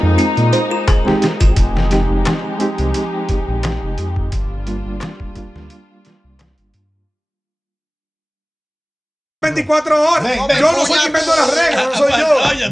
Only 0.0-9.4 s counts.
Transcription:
Already playing: G#3 A#3 C4 D#4 F4
0.03 F2
0.18 C4, closed hi-hat
0.37 A#2, closed hi-hat
0.53 C5, closed hi-hat
0.71 F4
0.88 G#4, kick, closed hi-hat, darbuka tek
1.05 G#3 C4 D#4 G4, snare
1.22 snare, closed hi-hat
1.40 G#1 F4, kick, closed hi-hat
1.56 F1 F3 G#3 D#4 G4, kick, closed hi-hat
1.77 snare
1.90 G#3 C4 D#4 G4, snare, closed hi-hat
2.10 F1
2.25 snare, closed hi-hat, darbuka tek
2.58 G#3 C4 D#4 G4, closed hi-hat
2.78 C2, closed hi-hat
2.94 closed hi-hat
3.29 kick, closed hi-hat
3.48 A#1
3.63 snare, closed hi-hat, darbuka tek
3.82 F1
3.98 F2, closed hi-hat
4.16 kick
4.32 G1 G3 D4 F4, kick, closed hi-hat
4.66 G3 A#3 D4 F4, closed hi-hat
4.86 G1
5.00 snare, closed hi-hat, darbuka tek
5.20 kick
5.34 G3 A#3 D4 F4, kick, closed hi-hat
5.55 D2, snare
5.70 closed hi-hat
6.05 snare, closed hi-hat
6.24 C2
6.39 snare, closed hi-hat, darbuka tek
6.58 G1, closed hi-hat
6.74 G2, closed hi-hat

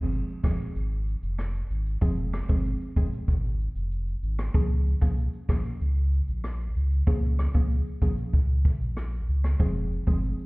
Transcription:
Already playing: G1 F3 G#3 C4 G#4
0.12 shaker
0.28 shaker
0.44 F1 F3 G#3 C4 G#4, kick, cross-stick, shaker
0.60 shaker
0.75 G#1, shaker
0.91 shaker
1.07 shaker
1.23 F1, shaker
1.39 cross-stick, shaker
1.55 shaker
1.70 G#1, shaker
1.86 shaker
2.01 F1 F3 G#3 C4 G#4, kick, shaker
2.18 shaker
2.33 cross-stick, shaker
2.49 G1 F3 G#3 C4 G#4, kick, shaker
2.65 shaker
2.81 shaker
2.96 F1 F3 G#3 C4 G#4, kick, shaker
3.12 shaker
3.28 G#1, kick, shaker
3.44 shaker
3.60 shaker
3.75 F1, shaker
3.91 shaker
4.07 shaker
4.23 G#1, shaker
4.39 cross-stick, shaker
4.54 C#2 F3 A#3 C#4 G#4, kick, shaker
4.70 shaker
4.86 shaker
5.01 C2 F3 A#3 C#4 G#4, kick, shaker
5.18 shaker
5.33 shaker
5.49 A#1 F3 A#3 C#4 G#4, kick, cross-stick, shaker
5.65 shaker
5.81 C#2, shaker
5.97 shaker
6.12 shaker
6.28 A#1, shaker
6.44 cross-stick, shaker
6.60 shaker
6.76 C#2, shaker
6.91 shaker
7.07 C#2 F3 A#3 C#4 G#4, kick, shaker
7.23 shaker
7.39 cross-stick, shaker
7.54 C#2 F3 A#3 C#4 G#4, kick, shaker
7.70 shaker
7.86 shaker
8.02 A#1 F3 A#3 C#4 G#4, kick, shaker
8.18 shaker
8.33 C#2, kick, shaker
8.49 shaker
8.65 kick, shaker
8.81 A#1, shaker
8.97 cross-stick, shaker
9.13 shaker
9.28 C#2, shaker
9.44 cross-stick, shaker
9.59 F1 F3 G#3 C4 G#4, kick, shaker
9.76 shaker
9.92 shaker
10.07 G1 F3 G#3 C4 G#4, kick, shaker
10.23 shaker
10.39 shaker

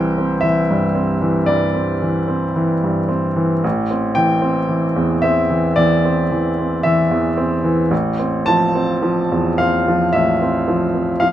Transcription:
Already playing: C2 E3 C4 G5
0.18 C4
0.41 E3 E5
0.70 G2
0.95 C4
1.22 E3
1.46 G2 D5
1.75 C4
2.02 E3
2.28 C4
2.56 E3
2.84 G2
3.09 C4
3.36 E3
3.64 A1
3.91 C4
4.15 E3 G5
4.42 C4
4.69 E3
4.96 E2
5.22 C4 E5
5.50 E3
5.76 E2 D5
6.05 C4
6.32 E3
6.59 C4
6.83 E3 E5
7.11 E2
7.37 C4
7.64 E3
7.91 A1
8.19 C4
8.46 F3 A5
8.75 C4
9.03 F3
9.32 E2
9.58 C4 F5
9.88 F3
10.13 A1 E5
10.42 C4
10.68 F3
10.95 C4
11.20 F3 F5

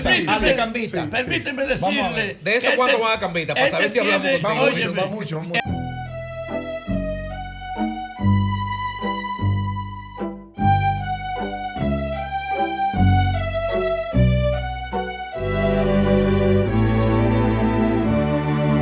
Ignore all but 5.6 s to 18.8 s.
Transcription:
5.67 E1 E2 F#5
6.11 E5
6.50 B3 D4 E4 G4
6.90 F#1 F#2 D#5
7.33 F#5
7.78 A3 D#4 A4
8.21 G1 G2 B5
9.02 G3 E4 G4 B4
9.39 G1 G2
10.20 G3 E4 G4 B4
10.58 G1 G2 G5
11.01 F#5
11.38 G3 D4 G4 B4
11.78 C#2 E5
12.18 G5
12.55 G3 E4 G4 C#5
12.96 F#1 F#2 F#5
13.36 E5
13.72 F#3 F#4 A4 C#5
14.13 B1 B2 D5
14.54 F#5
14.95 F#3 F#4 A4 B4 F#5
15.36 G1 G2 G3 F#4 G4 B4 E5
15.80 D5
16.69 A1 A2 B3 E4 G4 A4 C#5
17.20 D5
17.32 C#5
17.41 B4
17.50 C#5
17.62 E5
18.08 D2 D3 A3 D4 F#4 A4 D5

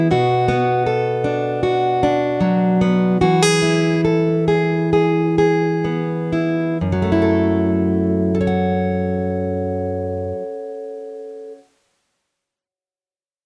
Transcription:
Already playing: E3 B3
0.11 B2 F#4
0.48 B3
0.86 A4
1.24 D4
1.63 F#4
2.03 D4
2.40 F#3
2.81 B3
3.21 E3 F#4
3.43 G#4
3.62 E4
4.05 A4
4.48 G#4
4.93 G#4
5.38 G#4
5.84 B3
6.33 E4
6.81 F#2
6.92 F#3
7.02 A3
7.12 E4
7.22 A4
8.35 A4
8.41 C#5
8.47 F#5

